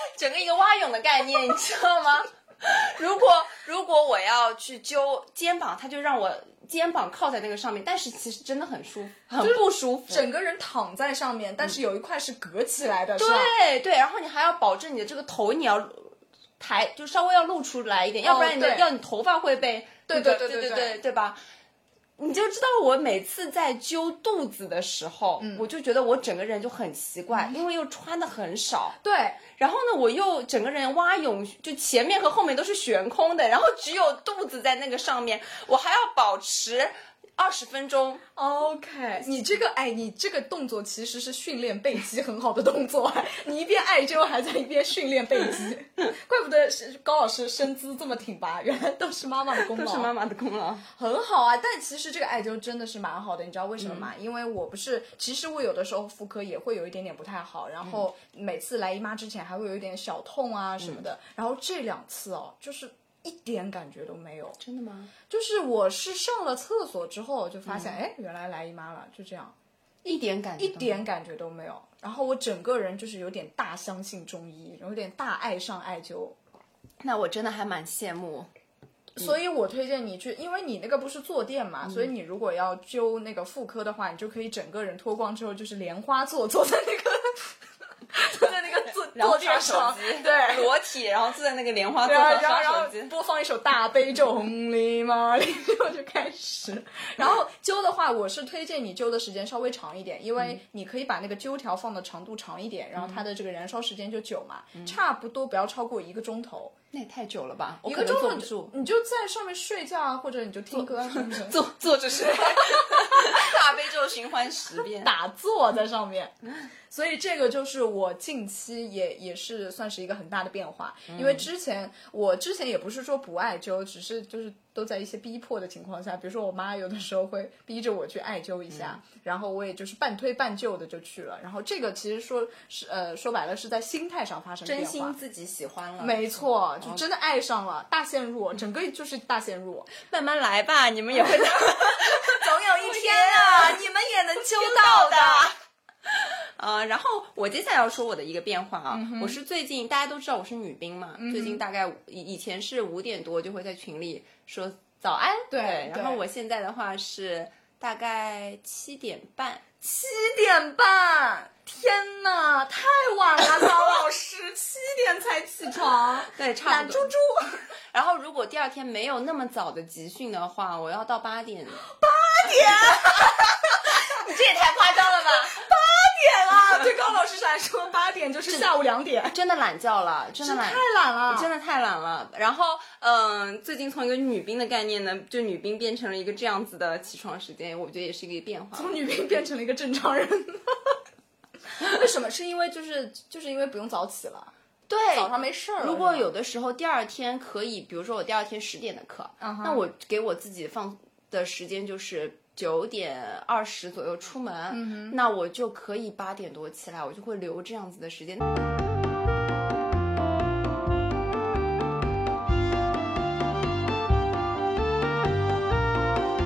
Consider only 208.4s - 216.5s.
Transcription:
208.40 208.80 D2 medium
208.40 208.53 G3 medium
208.40 208.58 A4 medium
208.54 209.02 G3 medium
208.54 208.72 A#3 soft
208.54 208.72 D4 medium
208.54 208.72 G4 medium
208.54 208.80 A#4 medium
208.54 davul high medium
208.69 davul high soft
208.78 209.07 G1 medium
208.78 208.89 G4 medium
208.78 davul high medium
208.88 208.97 A4 medium
208.95 209.26 G4 medium
209.03 209.31 G3 medium
209.03 209.20 A#3 medium
209.03 209.20 D4 medium
209.03 209.20 G4 medium
209.03 davul high medium
209.14 davul high soft
209.25 209.66 A#1 medium
209.25 209.69 A#4 loud
209.25 davul low medium
209.37 davul high soft
209.48 209.70 F3 medium
209.48 209.65 A#3 soft
209.48 209.66 D4 soft
209.48 209.66 F4 medium
209.48 davul high medium
209.70 210.15 F3 medium
209.70 209.87 A#3 medium
209.70 209.87 D4 soft
209.70 209.88 F4 medium
209.70 209.95 G4 medium
209.70 davul high medium
209.81 davul high soft
209.92 210.41 F2 medium
209.92 210.20 F4 medium
209.92 davul high medium
210.16 210.62 F3 medium
210.16 210.34 A#3 medium
210.16 210.34 D4 medium
210.16 210.43 E4 medium
210.16 210.35 F4 medium
210.16 davul high medium
210.29 davul high soft
210.40 210.68 A#1 medium
210.40 210.67 F4 medium
210.40 davul high medium
210.64 210.92 F3 medium
210.64 210.81 A#3 medium
210.64 210.81 D4 medium
210.64 210.88 E4 medium
210.64 210.81 F4 medium
210.64 davul high medium
210.76 davul high soft
210.86 211.27 G1 medium
210.86 211.13 F4 medium
210.86 davul low medium
211.00 davul high soft
211.09 211.30 G3 medium
211.09 211.26 A#3 soft
211.09 211.26 D4 soft
211.09 211.27 G4 medium
211.09 211.35 G4 medium
211.09 davul high medium
211.23 davul high soft
211.31 211.78 G3 medium
211.31 211.48 A#3 soft
211.31 211.49 D4 soft
211.31 211.49 G4 medium
211.31 211.56 A4 medium
211.31 davul high medium
211.45 davul high soft
211.54 212.03 D2 medium
211.54 211.81 G4 medium
211.54 davul high medium
211.68 davul high soft
211.79 212.25 G3 medium
211.79 211.96 A#3 soft
211.79 211.96 D4 medium
211.79 211.96 G4 medium
211.79 212.01 A4 medium
211.79 davul high medium
211.92 davul high soft
212.02 212.30 G1 medium
212.02 212.36 G4 medium
212.02 davul high medium
212.02 davul low medium
212.14 davul high soft
212.26 212.54 G3 medium
212.26 212.43 A#3 medium
212.26 212.43 D4 medium
212.26 212.43 G4 medium
212.26 davul high medium
212.38 davul high soft
212.47 212.89 G1 medium
212.47 212.91 F4 medium
212.47 212.90 F5 medium
212.47 davul low medium
212.61 davul high soft
212.71 212.91 G3 medium
212.71 212.88 A#3 medium
212.71 212.88 D4 medium
212.71 212.89 G4 medium
212.71 davul high medium
212.92 213.39 G3 medium
212.92 213.09 A#3 medium
212.92 213.10 D4 medium
212.92 213.17 E4 medium
212.92 213.10 G4 medium
212.92 213.18 E5 medium
212.92 davul high medium
213.06 davul high soft
213.15 213.65 D2 medium
213.15 213.52 F4 medium
213.15 213.52 F5 medium
213.15 davul high medium
213.40 213.84 G3 medium
213.40 213.57 A#3 medium
213.40 213.57 D4 medium
213.40 213.57 G4 medium
213.40 davul high medium
213.52 213.66 G4 medium
213.52 213.65 G5 medium
213.52 davul high soft
213.63 213.92 G1 medium
213.63 213.88 F4 medium
213.63 213.87 F5 medium
213.63 davul high medium
213.85 214.31 G3 medium
213.85 214.03 A#3 medium
213.85 214.03 D4 medium
213.85 214.04 G4 medium
213.85 214.08 A4 medium
213.85 214.08 A5 medium
213.85 davul high medium
214.00 davul high soft
214.08 214.50 G1 medium
214.08 214.31 G4 medium
214.08 214.32 G5 medium
214.08 davul low medium
214.22 davul high soft
214.32 214.53 G3 medium
214.32 214.49 A#3 soft
214.32 214.49 D4 medium
214.32 214.57 F4 medium
214.32 214.49 G4 medium
214.32 davul high medium
214.37 214.59 F5 medium
214.55 215.00 G3 medium
214.55 214.71 A#3 medium
214.55 214.72 D4 medium
214.55 214.80 G4 medium
214.55 214.72 G4 medium
214.55 214.79 G5 medium
214.67 davul high soft
214.77 215.26 D2 medium
214.77 215.04 A4 loud
214.77 215.05 A5 medium
214.77 davul high medium
215.01 215.47 G3 medium
215.01 215.18 A#3 medium
215.01 215.18 D4 medium
215.01 215.18 G4 medium
215.01 215.25 A#4 loud
215.01 215.27 A#5 medium
215.01 davul high medium
215.13 davul high soft
215.24 215.53 G1 medium
215.24 215.73 G4 loud
215.24 215.74 G5 medium
215.24 davul high medium
215.48 215.76 G3 medium
215.48 215.65 A#3 medium
215.48 215.65 D4 medium
215.48 215.66 G4 medium
215.48 davul high medium
215.61 davul high soft
215.71 216.12 A#1 medium
215.71 216.19 A#4 loud
215.71 216.19 A#5 medium
215.71 davul low medium
215.84 davul high soft
215.94 216.15 F3 medium
215.94 216.10 A#3 medium
215.94 216.11 D4 medium
215.94 216.11 F4 medium
215.94 davul high medium
216.16 216.45 F3 medium
216.16 216.33 A#3 medium
216.16 216.33 D4 medium
216.16 216.33 F4 medium
216.16 216.41 G4 medium
216.16 216.40 G5 medium
216.16 davul high medium
216.28 davul high soft
216.38 216.45 F2 medium
216.38 216.45 F4 medium
216.38 216.45 F5 medium
216.38 davul high medium

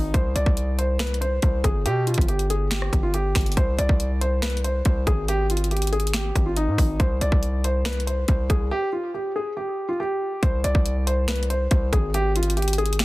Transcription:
0.00 0.13 G#1 loud
0.00 0.11 D#4 medium
0.14 0.35 C2 loud
0.14 0.31 C5 medium
0.14 kick loud
0.14 closed hi-hat medium
0.35 0.46 C2 loud
0.35 0.76 D5 medium
0.35 closed hi-hat medium
0.46 1.39 C2 loud
0.46 kick medium
0.57 closed hi-hat medium
0.79 0.95 C5 medium
0.79 closed hi-hat medium
0.99 1.16 B4 medium
0.99 finger snap medium
0.99 snare loud
0.99 closed hi-hat medium
1.07 closed hi-hat medium
1.14 closed hi-hat medium
1.21 1.38 C5 medium
1.21 closed hi-hat medium
1.42 1.63 C2 loud
1.42 1.59 C5 medium
1.42 kick medium
1.42 closed hi-hat medium
1.64 1.87 G1 loud
1.64 1.81 G#4 medium
1.64 kick loud
1.64 closed hi-hat medium
1.85 2.16 B2 loud
1.85 2.02 G4 loud
1.85 closed hi-hat medium
2.07 2.23 F4 medium
2.07 closed hi-hat soft
2.14 2.90 G1 loud
2.14 kick medium
2.14 closed hi-hat medium
2.21 closed hi-hat medium
2.28 2.45 G4 medium
2.28 closed hi-hat medium
2.39 closed hi-hat soft
2.50 2.67 G#4 medium
2.50 closed hi-hat medium
2.71 3.01 G4 medium
2.71 finger snap medium
2.71 snare loud
2.71 closed hi-hat medium
2.82 cross-stick loud
2.93 3.34 G1 loud
2.93 kick medium
2.93 closed hi-hat medium
3.03 3.11 F4 medium
3.14 3.54 G4 medium
3.14 closed hi-hat medium
3.35 3.56 G1 loud
3.35 finger snap medium
3.35 kick loud
3.35 snare loud
3.35 closed hi-hat medium
3.41 closed hi-hat medium
3.46 closed hi-hat medium
3.52 closed hi-hat medium
3.57 3.78 C2 loud
3.57 3.74 C5 medium
3.57 kick loud
3.57 closed hi-hat medium
3.78 3.89 C2 loud
3.78 4.19 D5 medium
3.78 closed hi-hat medium
3.89 4.82 C2 loud
3.89 kick medium
4.00 closed hi-hat medium
4.21 4.38 C5 medium
4.21 closed hi-hat medium
4.42 4.59 B4 medium
4.42 finger snap medium
4.42 snare loud
4.42 closed hi-hat medium
4.50 closed hi-hat medium
4.57 closed hi-hat medium
4.64 4.81 C5 medium
4.64 closed hi-hat medium
4.85 5.06 C2 loud
4.85 5.02 C5 medium
4.85 kick loud
4.85 closed hi-hat medium
5.07 6.31 G#1 loud
5.07 5.24 G#4 medium
5.07 kick loud
5.07 closed hi-hat medium
5.28 5.45 G4 loud
5.28 closed hi-hat medium
5.50 5.67 F4 medium
5.50 closed hi-hat medium
5.57 closed hi-hat medium
5.64 closed hi-hat medium
5.71 5.88 G4 medium
5.71 closed hi-hat soft
5.77 closed hi-hat medium
5.82 closed hi-hat medium
5.87 closed hi-hat medium
5.93 6.09 G#4 medium
5.93 closed hi-hat soft
6.00 closed hi-hat medium
6.07 closed hi-hat medium
6.14 6.44 G4 medium
6.14 finger snap medium
6.14 snare loud
6.14 closed hi-hat medium
6.36 6.69 G#1 loud
6.36 kick medium
6.36 closed hi-hat medium
6.46 6.54 F4 medium
6.57 6.97 D#4 medium
6.57 closed hi-hat medium
6.68 6.78 G#2 loud
6.78 6.99 G#1 loud
6.78 kick loud
6.78 open hi-hat medium
7.00 7.20 C2 loud
7.00 7.16 C5 medium
7.00 kick loud
7.00 closed hi-hat medium
7.21 7.32 C2 loud
7.21 7.62 D5 medium
7.21 closed hi-hat medium
7.32 8.25 C2 loud
7.32 kick medium
7.43 closed hi-hat medium
7.64 7.81 C5 medium
7.64 closed hi-hat medium
7.85 8.02 B4 medium
7.85 finger snap medium
7.85 snare loud
7.85 closed hi-hat medium
7.93 closed hi-hat medium
8.00 closed hi-hat medium
8.07 8.24 C5 medium
8.07 closed hi-hat medium
8.28 8.49 C2 loud
8.28 8.45 C5 medium
8.28 kick medium
8.28 closed hi-hat medium
8.50 8.70 C2 loud
8.50 8.66 G#4 medium
8.50 kick loud
8.50 closed hi-hat medium
8.71 8.88 G4 loud
8.93 9.09 F4 medium
9.14 9.31 G4 medium
9.36 9.52 G#4 medium
9.57 9.87 G4 medium
9.89 9.97 F4 medium
10.00 10.40 G4 medium
10.43 10.63 C2 loud
10.43 10.59 C5 medium
10.43 kick loud
10.43 closed hi-hat medium
10.64 10.74 C2 loud
10.64 11.04 D5 medium
10.64 closed hi-hat medium
10.75 11.67 C2 loud
10.75 kick loud
10.86 closed hi-hat medium
11.07 11.23 C5 medium
11.07 closed hi-hat medium
11.28 11.45 B4 medium
11.28 finger snap medium
11.28 snare loud
11.28 closed hi-hat medium
11.36 closed hi-hat medium
11.43 closed hi-hat medium
11.50 11.66 C5 medium
11.50 closed hi-hat medium
11.71 11.92 C2 loud
11.71 11.88 C5 medium
11.71 kick loud
11.71 closed hi-hat medium
11.93 13.05 G#1 loud
11.93 12.09 G#4 medium
11.93 kick loud
11.93 closed hi-hat medium
12.14 12.31 G4 loud
12.14 closed hi-hat medium
12.36 12.53 F4 medium
12.36 closed hi-hat medium
12.43 closed hi-hat medium
12.50 closed hi-hat medium
12.57 12.73 G4 medium
12.57 closed hi-hat soft
12.62 closed hi-hat medium
12.68 closed hi-hat medium
12.73 closed hi-hat medium
12.78 12.95 G#4 medium
12.78 closed hi-hat soft
12.86 closed hi-hat medium
12.93 closed hi-hat medium
12.99 13.05 G4 medium
12.99 finger snap loud
12.99 snare loud
12.99 closed hi-hat medium

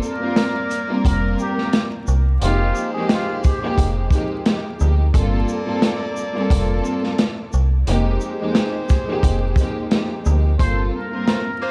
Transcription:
0.00 0.16 G2 loud
0.00 0.16 A#3 medium
0.00 2.04 A#3 medium
0.00 0.17 C4 medium
0.00 0.17 F4 medium
0.00 0.18 A4 loud
0.00 2.04 A#4 medium
0.00 1.01 A#4 medium
0.00 2.04 D5 loud
0.00 shaker medium
0.19 0.66 G2 loud
0.19 0.66 A#3 medium
0.19 0.67 C4 medium
0.19 0.67 F4 medium
0.19 0.68 A#4 loud
0.36 snare loud
0.36 closed hi-hat medium
0.71 closed hi-hat medium
0.71 shaker medium
0.88 2.13 G2 loud
0.88 2.13 A#3 loud
0.88 2.14 C4 medium
0.88 2.14 F4 medium
0.88 2.15 A#4 loud
1.05 1.36 F1 loud
1.05 1.36 A#4 medium
1.05 kick medium
1.05 closed hi-hat loud
1.39 1.89 G4 medium
1.39 shaker medium
1.58 snare soft
1.73 snare loud
1.73 closed hi-hat medium
2.07 2.39 C2 loud
2.07 shaker medium
2.41 2.73 F1 loud
2.41 2.89 F2 loud
2.41 4.76 G#3 medium
2.41 2.90 G#3 medium
2.41 2.90 A#3 medium
2.41 2.91 D#4 loud
2.41 2.91 F4 loud
2.41 4.76 G4 loud
2.41 2.91 G4 loud
2.41 4.76 C5 loud
2.41 closed hi-hat medium
2.76 shaker medium
2.93 3.40 F2 medium
2.93 3.40 G#3 medium
2.93 3.41 A#3 medium
2.93 3.41 D#4 medium
2.93 3.41 G4 loud
2.93 3.08 G#4 medium
3.09 3.40 F4 medium
3.09 snare loud
3.09 closed hi-hat medium
3.44 3.93 G4 medium
3.44 kick medium
3.44 closed hi-hat medium
3.44 shaker medium
3.61 4.07 F2 loud
3.61 4.08 G#3 medium
3.61 4.08 A#3 loud
3.61 4.08 D#4 medium
3.61 4.09 G4 loud
3.78 4.09 F1 loud
3.78 kick medium
3.78 closed hi-hat loud
4.11 4.43 F2 medium
4.11 4.44 G#3 medium
4.11 4.44 A#3 medium
4.11 4.44 D#4 medium
4.11 4.45 G4 loud
4.11 kick loud
4.11 closed hi-hat medium
4.11 shaker medium
4.45 4.76 F2 medium
4.45 4.76 G#3 medium
4.45 4.77 A#3 medium
4.45 4.78 D#4 medium
4.45 4.79 G4 medium
4.45 snare loud
4.45 closed hi-hat medium
4.77 5.10 F2 medium
4.77 5.10 G#3 medium
4.77 5.11 A#3 medium
4.77 5.11 D#4 medium
4.77 5.12 G4 medium
4.77 shaker medium
4.81 5.11 D2 medium
5.13 5.45 G1 loud
5.13 5.62 G2 loud
5.13 7.48 A#3 medium
5.13 5.62 A#3 medium
5.13 5.62 C4 medium
5.13 5.63 F4 loud
5.13 7.48 A4 medium
5.13 5.63 A4 loud
5.13 7.48 D5 loud
5.13 kick loud
5.13 closed hi-hat medium
5.48 shaker medium
5.65 6.12 G2 medium
5.65 6.12 A#3 medium
5.65 6.12 C4 medium
5.65 6.13 F4 medium
5.65 6.13 A4 loud
5.82 snare loud
5.82 closed hi-hat medium
6.17 shaker medium
6.34 7.59 G2 loud
6.34 7.59 A#3 loud
6.34 7.59 C4 medium
6.34 7.60 F4 medium
6.34 7.60 A4 loud
6.50 6.82 F1 loud
6.50 kick medium
6.50 closed hi-hat loud
6.85 shaker medium
7.04 snare soft
7.18 snare loud
7.18 closed hi-hat medium
7.53 7.84 C2 medium
7.53 shaker medium
7.87 8.18 F1 loud
7.87 8.35 F2 medium
7.87 10.22 G#3 medium
7.87 8.35 G#3 medium
7.87 8.36 A#3 medium
7.87 8.36 D#4 medium
7.87 10.22 G4 medium
7.87 8.36 G4 loud
7.87 10.22 C5 loud
7.87 closed hi-hat loud
8.21 shaker medium
8.40 8.85 F2 medium
8.40 8.86 G#3 medium
8.40 8.86 A#3 medium
8.40 8.87 D#4 medium
8.40 8.87 G4 loud
8.55 snare loud
8.55 closed hi-hat medium
8.89 kick medium
8.89 snare soft
8.89 closed hi-hat medium
8.89 shaker medium
9.06 9.53 F2 loud
9.06 9.53 G#3 medium
9.06 9.54 A#3 medium
9.06 9.54 D#4 medium
9.06 9.54 G4 loud
9.23 9.54 F1 loud
9.23 kick medium
9.23 closed hi-hat loud
9.56 9.89 F2 medium
9.56 9.89 G#3 medium
9.56 9.89 A#3 medium
9.56 9.90 D#4 medium
9.56 9.90 G4 loud
9.56 kick loud
9.56 closed hi-hat medium
9.56 shaker medium
9.91 10.21 F2 medium
9.91 10.22 G#3 medium
9.91 10.23 A#3 medium
9.91 10.23 D#4 medium
9.91 10.24 G4 medium
9.91 snare loud
9.91 closed hi-hat medium
10.22 10.57 D2 medium
10.22 10.55 F2 medium
10.22 10.56 G#3 medium
10.22 10.56 A#3 medium
10.22 10.57 D#4 medium
10.22 10.57 G4 medium
10.22 shaker medium
10.58 10.91 G1 loud
10.58 11.07 G2 medium
10.58 11.07 A#3 medium
10.58 11.08 C4 medium
10.58 11.08 F4 medium
10.58 11.09 A4 loud
10.58 10.90 C5 loud
10.58 kick loud
10.58 closed hi-hat medium
10.94 11.70 A#4 medium
11.10 11.57 G2 medium
11.10 11.57 A#3 medium
11.10 11.58 C4 medium
11.10 11.58 F4 medium
11.10 11.58 A#4 loud
11.27 11.43 A3 medium
11.27 11.43 F4 medium
11.27 11.43 C5 medium
11.27 snare loud
11.27 closed hi-hat medium
11.61 11.70 A#3 loud
11.61 11.70 F4 loud
11.61 11.70 C5 loud

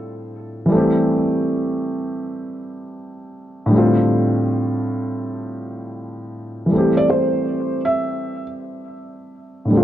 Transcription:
0.00 0.64 A2 medium
0.00 0.65 D3 medium
0.00 0.66 G3 medium
0.00 0.68 A3 medium
0.00 0.69 C4 medium
0.00 0.70 F4 medium
0.66 3.64 E3 medium
0.66 3.66 G3 medium
0.72 3.67 A3 medium
0.72 3.69 C4 medium
0.78 3.70 G4 medium
3.66 6.64 A2 medium
3.66 6.66 D3 medium
3.71 6.67 G3 medium
3.71 6.68 A3 medium
3.76 6.69 C4 medium
3.76 6.70 F4 medium
6.66 9.65 E3 medium
6.66 9.66 G3 medium
6.72 9.68 A3 medium
6.72 9.69 C4 medium
6.78 9.71 G4 medium
6.97 7.08 D5 medium
7.10 7.80 C5 medium
7.85 8.43 E5 medium
9.65 9.83 A2 medium
9.65 9.83 D3 medium
9.70 9.83 G3 medium
9.70 9.83 A3 medium
9.75 9.83 C4 medium
9.75 9.83 F4 medium

